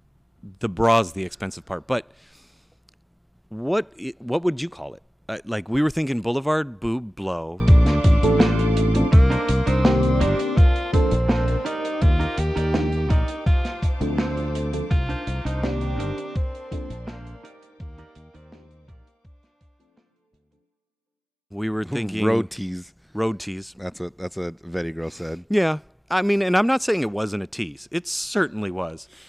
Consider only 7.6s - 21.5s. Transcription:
Already playing: A#1 D6
7.67 D4 A4 F5 C6, muted clean electric guitar stroke, kick, closed hi-hat
7.86 D2, snare, closed hi-hat
8.04 A1, kick, closed hi-hat
8.22 A1 F3 A3 C4 D4 A4, closed hi-hat
8.39 D4 F4 A4 C5, snare, closed hi-hat
8.59 closed hi-hat
8.77 closed hi-hat
8.94 F3 A3 C4 D4 A4, muted clean electric guitar stroke, closed hi-hat
9.12 C2 A#3 A#4 C6, muted clean electric guitar stroke, kick, closed hi-hat
9.30 D4 D#4 A#4 C5, closed hi-hat
9.49 C2, closed hi-hat
9.66 C2 C4 D4 D#4 A#4 C5, closed hi-hat
9.84 D#3 A#3 C4 G4 D5, snare, closed hi-hat
10.03 closed hi-hat
10.21 G1 D4 D#4 A#4 C5, closed hi-hat
10.39 closed hi-hat
10.57 F4 D5 A5, muted clean electric guitar stroke, kick, closed hi-hat
10.76 closed hi-hat
10.93 F3 A#3 C4 D4 A4, kick, closed hi-hat
11.11 A#1, closed hi-hat
11.29 D4 A4 A#4 C5, snare, closed hi-hat
11.48 closed hi-hat
11.65 D#4 G4 A#4 D5 G5 D6, closed hi-hat
11.85 closed hi-hat
12.02 D#2 F4, kick, closed hi-hat
12.19 D#4 G4 A#4 D#5, closed hi-hat
12.37 D#2 G4, closed hi-hat
12.55 D#2 D#4 G4 A#4 D5, closed hi-hat
12.73 F3 A#3 D4 D#4 G4, snare, closed hi-hat
12.92 closed hi-hat
13.09 A#1 D#4 G4 A#4 D5, kick, closed hi-hat
13.28 closed hi-hat
13.46 F4 C5 F5 A5, muted clean electric guitar stroke, kick, closed hi-hat
13.65 snare, closed hi-hat
13.83 kick, closed hi-hat
14.00 D2 F3 A3 C4 D4 A4, closed hi-hat
14.18 C4 D4 F4 A4 C5, snare, closed hi-hat
14.37 closed hi-hat
14.55 closed hi-hat
14.72 F3 A3 C4 D4 A4, muted clean electric guitar stroke, closed hi-hat
14.91 C2 F4 C5 A#5, muted clean electric guitar stroke, kick, closed hi-hat
15.09 D4 D#4 A#4 C5, closed hi-hat
15.27 C2, closed hi-hat
15.45 C2 D4 D#4 A#4 C5, closed hi-hat
15.63 D#3 A#3 C4 D4 G4 D5, snare, closed hi-hat
15.81 closed hi-hat
15.98 G1 D4 D#4 A#4 C5, closed hi-hat
16.18 closed hi-hat
16.35 C4 A#4 D5 A5 C6, muted clean electric guitar stroke, kick, closed hi-hat
16.55 closed hi-hat
16.71 F3 A#3 C4 D4 A4, kick, closed hi-hat
16.90 A#1, closed hi-hat
17.07 A#3 D4 A4 A#4 C5, snare, closed hi-hat
17.27 closed hi-hat
17.43 D#4 G4 A#4 D5 G5 D6, closed hi-hat
17.63 closed hi-hat
17.80 D#2 A#3, kick, closed hi-hat
17.98 D#4 G4 A#4 D5, closed hi-hat
18.16 D#2, closed hi-hat
18.34 D#2 C4 D#4 G4 A#4 D5, closed hi-hat
18.52 F3 A#3 D4 D#4 G4, snare, closed hi-hat
18.71 closed hi-hat
18.88 A#1 A#3 D#4 G4 A#4 D5, kick, closed hi-hat
19.07 closed hi-hat
19.24 D4 C5 F5 A5, muted clean electric guitar stroke, kick, closed hi-hat
19.43 snare, closed hi-hat
19.61 kick, closed hi-hat
19.79 F3 A3 C4 D4 A4, closed hi-hat
19.96 F4 A4 C5 D5, snare, closed hi-hat
20.16 closed hi-hat
20.33 D2, closed hi-hat
20.51 F3 A3 C4 D4 A4, muted clean electric guitar stroke, closed hi-hat

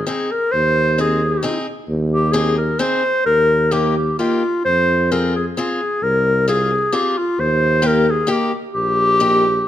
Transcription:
0.07 C4 D#4 G#4
0.31 A#4
0.52 D#2 C5
0.98 C4 D#4 G#4
1.43 C4 D#4 G#4
1.89 D#2
2.12 G4
2.32 C4 D#4 G#4
2.58 A#4
2.79 C4 D#4 G#4 C5
3.26 D#2 A#4
3.71 A#3 D#4 G4
3.97 G4
4.18 A#3 D#4 F4 G4
4.65 F2 C5
5.11 C4 F4 G#4 A#4
5.36 G#4
5.57 C4 F4 G#4
6.02 C2 A#4
6.48 C4 F4 G#4
6.92 C4 F4 G4 G#4
7.18 F4
7.39 D#2 C5
7.82 A#3 D#4 G4
7.87 A#4
8.10 G#4
8.27 A#3 D#4 G4
8.32 G4
8.74 A#1 G4
9.20 A#3 D#4 G4

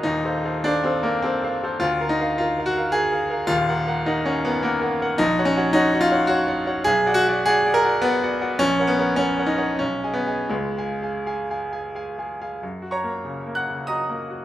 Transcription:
0.03 D#1 D#2 D#4
0.25 A4 C5 F5
0.45 A4 C5 F5
0.64 D4 A4 C5 F5
0.84 C4 A4 C5 F5
1.03 A#3 A4 C5 F5
1.22 C4 A4 C5 F5
1.44 A4 C5 F5
1.63 A4 C5 F5
1.80 D2 F4
2.01 A#4 F5
2.09 D#4
2.21 A#4 F5
2.38 F4 A#4 F5
2.58 A#4 F5
2.66 F#4
2.77 A#4 F5
2.92 G#4 A#4 F5
3.12 A#4 F5
3.30 A#4 F5
3.47 D#1 D#2 F4
3.68 A#4 F#5
3.87 A#4 F#5
4.06 D#4 A#4 F#5
4.25 C#4 A#4 F#5
4.45 B3 A#4 F#5
4.63 A#3 A#4 F#5
4.82 A#4 F#5
5.02 A#4 F#5
5.18 A#1 D#4
5.39 F#4 C#5 F#5
5.45 C#4
5.57 F#4 C#5 F#5
5.73 D#4 F#4 C#5 F#5
5.94 F#4 C#5 F#5
6.01 F4
6.11 F#4 C#5 F#5
6.27 F#4 C#5 F#5
6.48 F#4 C#5 F#5
6.66 F#4 C#5 F#5
6.84 B1 G#4
7.06 F#4 D5 F#5
7.14 F#4
7.28 F#4 D5 F#5
7.46 F#4 G#4 D5 F#5
7.65 F#4 D5 F#5
7.74 A#4
7.85 F#4 D5 F#5
8.02 B3 F#4 D5 F#5
8.23 F#4 D5 F#5
8.41 F#4 D5 F#5
8.59 A#1 C#4
8.80 A#4 C#5 F#5
8.87 B3
8.99 A#4 C#5 F#5
9.16 C#4 A#4 C#5 F#5
9.39 A#4 C#5 F#5
9.46 D#4
9.58 A#4 C#5 F#5
9.79 B1 C#4
10.03 G#4 D#5 G#5
10.14 B3
10.27 G#4 D#5 G#5
10.49 C#2 G#3
10.77 G#4 F5 G#5
11.02 G#4 F5 G#5
11.26 G#4 F5 G#5
11.50 G#4 F5 G#5
11.72 G#4 F5 G#5
11.95 G#4 F5 G#5
12.18 G#4 F5 G#5
12.41 G#4 F5 G#5
12.63 F#2
12.82 F#4
12.91 C#5 A#5 C#6
13.04 A#3
13.25 C#3
13.47 A#3
13.55 F#5 F#6
13.68 C#3
13.87 F#4 D#5 A#5 D#6
14.10 A#3
14.30 F#4

